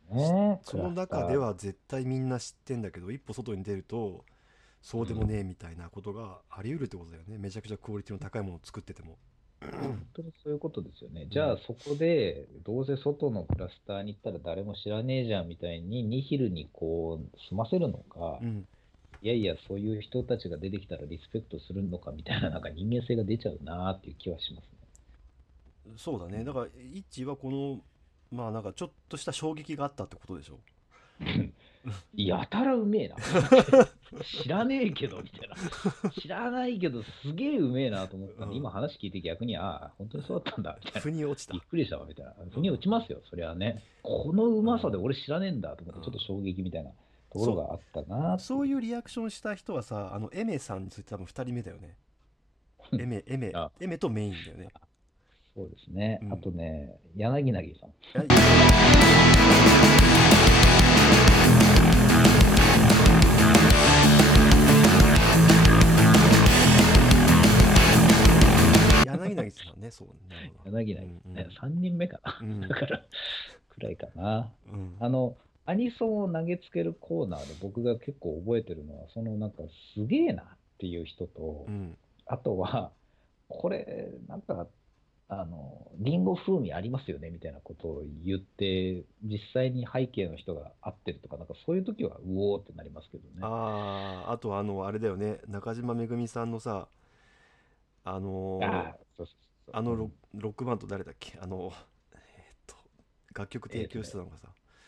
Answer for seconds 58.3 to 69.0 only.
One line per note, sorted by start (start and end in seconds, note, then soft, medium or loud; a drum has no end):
58.30 58.56 E2 medium
58.30 58.53 B2 medium
58.30 58.53 E3 loud
58.36 58.69 E1 medium
58.36 58.55 E2 medium
58.36 58.54 B2 loud
58.36 58.55 E3 loud
58.36 58.54 G#3 loud
58.36 58.54 B3 loud
58.36 58.60 E4 medium
58.36 58.53 E4 loud
58.36 58.59 E5 medium
58.36 snare loud
58.36 crash medium
58.40 58.54 E3 loud
58.54 58.69 E2 medium
58.54 58.70 B2 loud
58.54 58.70 E3 loud
58.54 58.67 E3 medium
58.54 58.68 G#3 medium
58.54 58.68 B3 medium
58.54 58.69 E4 medium
58.60 58.84 E4 medium
58.60 58.86 E5 loud
58.69 58.85 E1 medium
58.69 58.86 E2 loud
58.69 58.86 B2 loud
58.69 58.85 E3 medium
58.69 58.85 E3 loud
58.69 58.85 G#3 medium
58.69 58.84 B3 loud
58.69 58.83 E4 loud
58.69 kick loud
58.69 crash medium
58.83 59.02 E1 medium
58.83 59.00 E3 medium
58.83 59.01 E3 medium
58.83 59.01 G#3 loud
58.83 59.01 B3 medium
58.83 59.01 D4 medium
58.83 59.02 E4 loud
58.83 58.99 D5 medium
58.87 59.00 E2 medium
58.87 59.00 B2 medium
58.94 kick medium
58.99 59.33 E1 loud
58.99 59.18 E2 loud
58.99 59.18 B2 loud
58.99 59.18 E3 medium
58.99 59.17 E3 loud
58.99 59.17 G#3 loud
58.99 59.17 B3 loud
58.99 59.78 E4 medium
58.99 59.17 E4 loud
58.99 59.81 E5 medium
58.99 snare loud
58.99 crash medium
59.18 59.33 E2 medium
59.18 59.34 B2 loud
59.18 59.34 E3 loud
59.18 59.33 E3 medium
59.18 59.33 G#3 medium
59.18 59.34 B3 medium
59.18 59.34 E4 medium
59.34 59.65 A1 medium
59.34 59.51 E2 medium
59.34 59.51 B2 loud
59.34 59.51 E3 medium
59.34 59.50 E3 loud
59.34 59.50 G#3 medium
59.34 59.50 B3 loud
59.34 59.49 E4 loud
59.34 kick loud
59.34 snare medium
59.50 59.65 E2 medium
59.50 59.66 B2 medium
59.50 59.67 E3 medium
59.50 59.65 E3 loud
59.50 59.66 G#3 medium
59.50 59.66 B3 loud
59.50 59.67 E4 loud
59.50 snare medium
59.66 59.82 D2 medium
59.66 59.82 E2 medium
59.66 59.81 B2 medium
59.66 59.83 E3 loud
59.66 59.81 E3 loud
59.66 59.83 G#3 loud
59.66 59.82 B3 loud
59.66 59.82 E4 loud
59.66 snare loud
59.82 59.98 D2 medium
59.82 59.97 E2 medium
59.82 59.98 B2 medium
59.82 59.98 E3 loud
59.82 59.98 E3 medium
59.82 59.98 G#3 medium
59.82 59.98 B3 medium
59.82 59.98 E4 loud
59.82 snare loud
59.98 60.12 E1 medium
59.98 60.14 E2 loud
59.98 60.13 B2 loud
59.98 60.14 E3 loud
59.98 60.13 E3 loud
59.98 60.14 G#3 medium
59.98 60.13 B3 medium
59.98 60.13 E4 loud
59.98 kick loud
59.98 crash medium
60.14 60.28 E1 medium
60.14 60.29 E2 medium
60.14 60.30 B2 medium
60.14 60.31 E3 medium
60.14 60.30 E3 medium
60.14 60.30 G#3 medium
60.14 60.31 B3 medium
60.14 60.31 E4 loud
60.14 crash medium
60.31 60.44 E1 medium
60.31 60.48 E2 medium
60.31 60.47 B2 loud
60.31 60.48 E3 medium
60.31 60.47 E3 loud
60.31 60.48 G#3 medium
60.31 60.47 B3 loud
60.31 60.47 E4 loud
60.31 snare medium
60.31 crash medium
60.47 60.60 E1 loud
60.47 60.62 E2 medium
60.47 60.63 B2 medium
60.47 60.64 E3 loud
60.47 60.62 E3 medium
60.47 60.63 G#3 medium
60.47 60.64 B3 medium
60.47 60.64 E4 medium
60.47 kick medium
60.47 crash medium
60.63 60.76 E1 medium
60.63 60.79 E2 medium
60.63 60.79 B2 loud
60.63 60.80 E3 medium
60.63 60.78 E3 loud
60.63 60.79 G#3 medium
60.63 60.80 B3 medium
60.63 60.79 E4 loud
60.63 kick loud
60.63 crash medium
60.79 60.93 E1 loud
60.79 60.95 E2 medium
60.79 60.95 B2 medium
60.79 60.96 E3 medium
60.79 60.94 E3 medium
60.79 60.95 G#3 medium
60.79 60.95 B3 loud
60.79 60.95 E4 loud
60.79 kick loud
60.79 crash medium
60.95 61.09 D2 medium
60.95 61.11 E2 medium
60.95 61.11 B2 medium
60.95 61.12 E3 medium
60.95 61.10 E3 loud
60.95 61.12 G#3 loud
60.95 61.11 B3 loud
60.95 61.10 E4 loud
60.95 snare medium
61.11 61.25 B1 medium
61.11 61.27 E2 medium
61.11 61.27 B2 medium
61.11 61.27 E3 medium
61.11 61.28 G#3 medium
61.11 61.27 B3 medium
61.11 61.27 E4 medium
61.11 snare loud
61.28 61.41 E1 medium
61.28 61.43 E2 loud
61.28 61.43 B2 loud
61.28 61.43 E3 medium
61.28 61.44 E3 loud
61.28 61.44 G#3 medium
61.28 61.44 B3 medium
61.28 kick loud
61.28 open hi-hat medium
61.44 61.57 E1 medium
61.44 61.59 E2 medium
61.44 61.59 B2 medium
61.44 61.59 E3 medium
61.44 61.59 G#3 medium
61.44 open hi-hat medium
61.60 61.73 E1 medium
61.60 61.75 E2 medium
61.60 61.75 B2 medium
61.60 61.75 E3 medium
61.60 61.75 G#3 medium
61.60 snare medium
61.60 open hi-hat medium
61.76 61.90 E1 medium
61.76 61.91 E2 medium
61.76 61.92 B2 medium
61.76 61.91 E3 medium
61.76 61.91 G#3 medium
61.76 kick medium
61.76 open hi-hat medium
61.92 62.06 E1 medium
61.92 62.08 E2 medium
61.92 62.08 B2 medium
61.92 62.08 E3 medium
61.92 62.08 G#3 medium
61.92 kick loud
61.92 open hi-hat medium
62.09 62.24 E2 medium
62.09 62.23 E2 medium
62.09 62.24 B2 medium
62.09 62.24 E3 medium
62.09 62.24 G#3 medium
62.09 open hi-hat medium
62.24 62.39 G#1 medium
62.24 62.40 E2 medium
62.24 62.40 B2 medium
62.24 62.40 E3 medium
62.24 62.40 G#3 medium
62.24 snare loud
62.24 open hi-hat medium
62.41 62.57 E1 medium
62.41 62.56 E2 medium
62.41 62.56 B2 medium
62.41 62.56 E3 medium
62.41 62.56 G#3 medium
62.41 kick loud
62.41 open hi-hat medium
62.57 62.71 E1 medium
62.57 62.73 A2 loud
62.57 62.72 E3 medium
62.57 62.73 E3 loud
62.57 62.73 A3 medium
62.57 62.74 A3 loud
62.57 62.73 C#4 loud
62.57 kick loud
62.57 open hi-hat medium
62.73 62.87 E1 medium
62.73 62.88 A2 medium
62.73 62.88 E3 medium
62.73 62.89 E3 medium
62.73 62.88 A3 medium
62.73 open hi-hat medium
62.89 63.04 E1 medium
62.89 63.05 A2 medium
62.89 63.05 E3 medium
62.89 63.05 A3 medium
62.89 snare loud
62.89 open hi-hat medium
63.06 63.19 E1 medium
63.06 63.21 A2 medium
63.06 63.21 E3 medium
63.06 63.21 A3 medium
63.06 kick medium
63.06 open hi-hat medium
63.22 63.35 E1 medium
63.22 63.37 A2 medium
63.22 63.37 E3 medium
63.22 63.37 A3 medium
63.22 kick loud
63.22 open hi-hat medium
63.38 63.52 E2 medium
63.38 63.53 A2 medium
63.38 63.53 E3 medium
63.38 63.53 A3 medium
63.38 open hi-hat soft
63.54 63.68 D#2 medium
63.54 63.70 A2 medium
63.54 63.69 E3 medium
63.54 63.70 E3 medium
63.54 63.70 A3 medium
63.54 snare loud
63.54 open hi-hat medium
63.70 63.84 D2 medium
63.70 63.85 D3 medium
63.70 63.85 A3 medium
63.70 63.86 A3 loud
63.70 63.86 D4 loud
63.70 63.86 D4 medium
63.70 kick loud
63.70 crash loud
63.86 64.00 D2 medium
63.86 64.01 D3 loud
63.86 64.02 D3 medium
63.86 64.02 A3 loud
63.86 64.02 A3 medium
63.86 64.02 D4 loud
63.86 64.03 D4 medium
64.03 64.16 D2 medium
64.03 64.17 D3 medium
64.03 64.18 D3 medium
64.03 64.18 A3 medium
64.03 open hi-hat medium
64.19 64.33 D2 medium
64.19 64.34 D3 medium
64.19 64.34 A3 medium
64.19 64.35 A3 medium
64.19 snare loud
64.19 open hi-hat medium
64.35 64.49 D2 medium
64.35 64.50 D3 medium
64.35 64.51 D3 medium
64.35 64.50 A3 medium
64.35 64.51 A3 medium
64.35 kick medium
64.35 open hi-hat medium
64.52 64.65 D2 medium
64.52 64.66 D3 medium
64.52 64.67 D3 medium
64.52 64.66 A3 medium
64.52 64.67 A3 medium
64.52 kick loud
64.52 open hi-hat medium
64.67 64.82 D3 medium
64.67 64.83 D3 medium
64.67 64.82 D3 medium
64.67 64.82 A3 medium
64.67 64.83 A3 loud
64.67 open hi-hat medium
64.83 64.97 F#2 medium
64.83 64.99 D3 medium
64.83 64.99 A3 medium
64.83 snare loud
64.83 open hi-hat medium
65.00 65.14 D2 medium
65.00 65.15 D3 medium
65.00 65.15 A3 medium
65.00 kick medium
65.00 open hi-hat medium
65.15 65.30 A1 medium
65.15 65.31 A2 medium
65.15 65.32 A2 medium
65.15 65.31 E3 loud
65.15 65.32 E3 medium
65.15 65.32 A3 loud
65.15 65.32 A3 medium
65.15 kick loud
65.15 open hi-hat medium
65.33 65.46 A1 medium
65.33 65.47 A2 medium
65.33 65.48 E3 medium
65.33 65.47 E3 medium
65.33 open hi-hat medium
65.48 65.62 A1 medium
65.48 65.63 A2 medium
65.48 65.64 A2 medium
65.48 65.64 E3 medium
65.48 snare medium
65.48 open hi-hat medium
65.65 65.79 A1 loud
65.65 65.80 A2 medium
65.65 65.80 E3 medium
65.65 kick medium
65.65 open hi-hat medium
65.81 65.95 A1 medium
65.81 65.96 A2 medium
65.81 65.96 E3 medium
65.81 kick loud
65.81 open hi-hat medium
65.97 66.12 A2 medium
65.97 66.11 A2 medium
65.97 66.13 A2 medium
65.97 66.13 E3 loud
65.97 66.13 E3 medium
65.97 open hi-hat medium
66.14 66.28 C#2 medium
66.14 66.29 A2 medium
66.14 66.29 E3 medium
66.14 snare loud
66.14 open hi-hat medium
66.30 66.44 A1 medium
66.30 66.45 A2 medium
66.30 66.46 A2 medium
66.30 66.45 E3 medium
66.30 66.46 E3 medium
66.30 snare medium
66.46 66.60 E1 medium
66.46 66.61 E2 medium
66.46 66.62 B2 medium
66.46 66.61 E3 medium
66.46 66.63 E3 loud
66.46 66.61 G#3 medium
66.46 66.63 B3 medium
66.46 kick loud
66.46 open hi-hat medium
66.46 crash loud
66.62 66.77 E1 medium
66.62 66.77 E2 medium
66.62 66.78 B2 medium
66.62 66.77 E3 medium
66.62 66.78 G#3 medium
66.62 open hi-hat medium
66.78 66.93 E1 medium
66.78 66.94 E2 medium
66.78 66.94 B2 medium
66.78 66.93 E3 medium
66.78 66.94 G#3 medium
66.78 snare loud
66.78 open hi-hat medium
66.95 67.09 E1 medium
66.95 67.10 E2 medium
66.95 67.10 B2 medium
66.95 67.10 E3 medium
66.95 67.10 G#3 medium
66.95 kick medium
66.95 open hi-hat medium
67.11 67.25 E1 medium
67.11 67.27 E2 medium
67.11 67.27 B2 medium
67.11 67.26 E3 medium
67.11 67.26 G#3 medium
67.11 kick loud
67.11 open hi-hat medium
67.28 67.43 E2 medium
67.28 67.41 E2 medium
67.28 67.43 B2 medium
67.28 67.42 E3 medium
67.28 67.43 G#3 medium
67.28 open hi-hat medium
67.43 67.58 G#1 medium
67.43 67.59 E2 medium
67.43 67.59 B2 medium
67.43 67.58 E3 medium
67.43 67.59 G#3 medium
67.43 snare loud
67.43 open hi-hat medium
67.60 67.74 E1 medium
67.60 67.75 E2 medium
67.60 67.75 B2 medium
67.60 67.74 E3 medium
67.60 67.75 G#3 medium
67.60 kick medium
67.60 open hi-hat medium
67.75 67.90 E1 medium
67.75 67.92 A2 loud
67.75 67.91 E3 loud
67.75 67.92 E3 loud
67.75 67.92 A3 medium
67.75 67.93 A3 loud
67.75 67.92 C#4 loud
67.75 kick loud
67.75 open hi-hat medium
67.93 68.06 E1 medium
67.93 68.07 A2 medium
67.93 68.08 E3 medium
67.93 68.08 A3 medium
67.93 open hi-hat medium
68.08 68.23 E1 medium
68.08 68.23 A2 medium
68.08 68.23 E3 medium
68.08 68.24 E3 medium
68.08 68.24 A3 medium
68.08 snare loud
68.08 open hi-hat medium
68.24 68.39 E1 medium
68.24 68.40 A2 medium
68.24 68.40 E3 medium
68.24 68.40 A3 medium
68.24 kick medium
68.24 open hi-hat medium
68.41 68.55 E1 medium
68.41 68.56 A2 medium
68.41 68.56 E3 medium
68.41 68.57 A3 medium
68.41 kick loud
68.41 open hi-hat medium
68.57 68.71 E2 medium
68.57 68.72 A2 medium
68.57 68.73 E3 medium
68.57 68.72 E3 medium
68.57 68.73 A3 medium
68.57 open hi-hat medium
68.73 68.87 G#1 medium
68.73 68.89 A2 medium
68.73 68.89 E3 medium
68.73 68.89 A3 medium
68.73 snare loud
68.73 open hi-hat medium
68.89 69.04 D2 medium
68.89 69.04 D3 medium
68.89 69.04 A3 medium
68.89 69.04 D4 medium
68.89 69.04 D4 loud
68.89 kick loud
68.89 open hi-hat medium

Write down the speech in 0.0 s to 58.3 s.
すね。その中では絶対みんな知ってんだけど一歩外に出るとそうでもねえみたいなことがあり得るってことだよね。めちゃくちゃクオリティの高いものを作ってても。本当にそういうことですよね。じゃあそこでどうせ外のクラスターに行ったら誰も知らねえじゃんみたいにニヒルにこう済ませるのか、うんいやいやそういう人たちが出てきたらリスペクトするのかみたいななんか人間性が出ちゃうなっていう気はしますねそうだねだから一致はこのまあなんかちょっとした衝撃があったってことでしょやたらうめえな。知らねえけど、みたいな。知らないけど、すげえうめえなと思ったんで、うん今話聞いて逆に、ああ、本当にそうだったんだ、みたいな。腑に落ちたびっくりしたわ、みたいな。腑に落ちますよ、そりゃね。このうまさで俺知らねえんだと思って、ちょっと衝撃みたいな ところがあったなそういいうリアクションした人はさあのエメさんについて多分2人目だよね。エメエメあ。エメとメインだよね。そうですね。うん。あとね、柳凪さん。